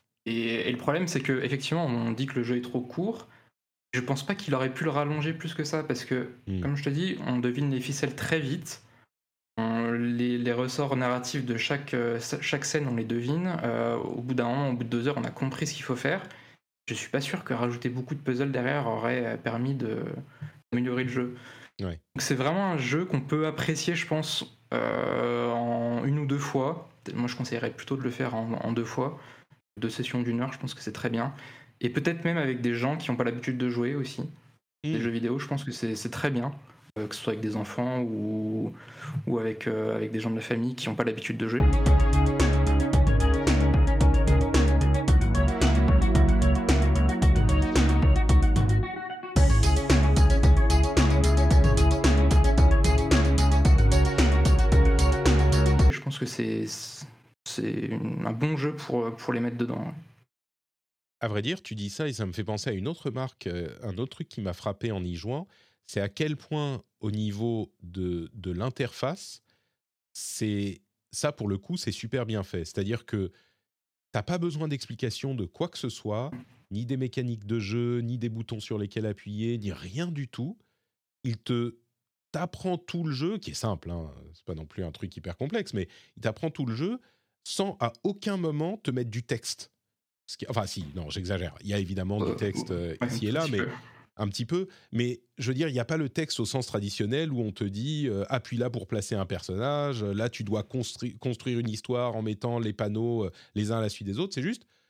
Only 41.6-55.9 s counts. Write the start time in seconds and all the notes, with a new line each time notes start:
Already playing: C#3 C#4 D#4 G#4
41.60 C#2
41.73 C#4, closed hi-hat
41.86 C#2 C#4, kick, closed hi-hat
41.99 C#5, closed hi-hat
42.13 C#2 G#4, closed hi-hat
42.26 C#4, closed hi-hat
42.40 C#2 C#5, snare, closed hi-hat
42.53 C#4, closed hi-hat
42.66 C#2 G#4, closed hi-hat
42.80 C#4, closed hi-hat
42.93 C#2 C#4 A#4, kick, closed hi-hat
43.07 G#1 C#5, closed hi-hat, mid tom
43.20 C#2 G#4, closed hi-hat
43.33 C#4, closed hi-hat
43.47 C#2 C#5, snare, closed hi-hat
43.60 C#4, closed hi-hat
43.74 C#2 G#4, kick
43.87 C#4, closed hi-hat
44.00 C#2 C#4, kick, closed hi-hat
44.14 C#5, closed hi-hat
44.27 C#2 G#4, closed hi-hat, mid tom
44.41 C#4, closed hi-hat
44.54 C#2 C#5, snare, closed hi-hat
44.68 C#4, closed hi-hat
44.81 C#2 G#4, closed hi-hat
44.94 C#4, closed hi-hat
45.08 C#2 F#3 A#3 E4 F#4, kick, closed hi-hat
45.21 G#1 F#5, closed hi-hat
45.35 C#2 C#5, closed hi-hat
45.48 F#4, closed hi-hat
45.61 C#2 F#5, snare, closed hi-hat
45.75 F#4, closed hi-hat
45.88 C#2 C#5, kick
46.01 F#4, closed hi-hat
46.15 C#2 F#4, kick, closed hi-hat
46.28 F#5, closed hi-hat
46.42 C#2 C#5, closed hi-hat
46.55 F#4, closed hi-hat
46.68 C#2 F#5, snare, closed hi-hat
46.82 F#4, closed hi-hat
46.95 C#2 C#5, closed hi-hat
47.09 F#4, closed hi-hat
47.22 C#2 D#4 F#4, kick, closed hi-hat
47.35 G#1 F#5, closed hi-hat, mid tom
47.49 C#2 C#5, closed hi-hat
47.62 F#4, closed hi-hat
47.76 C#2 F#5, snare, closed hi-hat
47.89 F#4, closed hi-hat
48.02 C#2 C#5, kick
48.16 F#4, closed hi-hat
48.29 C#2 F#4, kick, closed hi-hat
48.43 F#5, closed hi-hat
48.56 G#1 F#4, closed hi-hat, mid tom
48.69 F#4, closed hi-hat
48.83 F#4
48.96 F#4
49.10 F#5
49.23 F#4
49.36 C#2 C#3 C#4 E4 G#4, kick, closed hi-hat, crash, tambourine
49.50 G#1 C#5, closed hi-hat, tambourine
49.63 C#2 G#4, closed hi-hat, tambourine
49.76 C#4, closed hi-hat, tambourine
49.90 C#2 C#5, snare, closed hi-hat, tambourine
50.03 C#4, closed hi-hat
50.16 C#2 G#4, kick, closed hi-hat, tambourine
50.30 C#4, closed hi-hat, tambourine
50.43 C#2 C#4, kick, closed hi-hat, tambourine
50.57 C#5, closed hi-hat
50.70 C#2 G#4, closed hi-hat, tambourine
50.83 C#4, closed hi-hat, tambourine
50.97 C#2 C#5, snare, closed hi-hat, tambourine
51.10 C#4, closed hi-hat, tambourine
51.24 C#2 G#4, closed hi-hat, tambourine
51.37 C#4, closed hi-hat, tambourine
51.50 C#2 C#4, kick, closed hi-hat, tambourine
51.64 G#1 C#5, closed hi-hat, mid tom, tambourine
51.77 C#2 G#4, closed hi-hat, tambourine
51.91 C#4, closed hi-hat, tambourine
52.04 C#2 C#5, snare, closed hi-hat, tambourine
52.17 C#4, closed hi-hat
52.31 C#2 G#4, kick, closed hi-hat, tambourine
52.44 C#4, closed hi-hat, tambourine
52.58 C#2 C#4, kick, closed hi-hat, tambourine
52.71 C#5, closed hi-hat
52.84 C#2 G#4, closed hi-hat, mid tom, tambourine
52.98 C#4, closed hi-hat, tambourine
53.11 C#2 C#5, snare, closed hi-hat, tambourine
53.25 C#4, closed hi-hat, tambourine
53.38 C#2 G#4, closed hi-hat, tambourine
53.51 C#4, closed hi-hat, tambourine
53.65 C#2 F#4 A#4, kick, closed hi-hat, tambourine
53.78 G#1 F#5, closed hi-hat, tambourine
53.92 C#2 C#5, closed hi-hat, tambourine
54.05 F#4, closed hi-hat, tambourine
54.18 C#2 F#5, snare, closed hi-hat, tambourine
54.32 F#4, closed hi-hat
54.45 C#2 C#5, kick, closed hi-hat, tambourine
54.59 F#4, closed hi-hat, tambourine
54.72 C#2 F#4, kick, closed hi-hat, tambourine
54.85 F#5, closed hi-hat
54.99 C#2 C#5, closed hi-hat, tambourine
55.12 F#4, closed hi-hat, tambourine
55.26 C#2 F#5, snare, closed hi-hat, tambourine
55.39 F#4, closed hi-hat, tambourine
55.52 C#2 C#5, closed hi-hat, tambourine
55.66 F#4, closed hi-hat, tambourine
55.79 C#2 F#4, kick, closed hi-hat, tambourine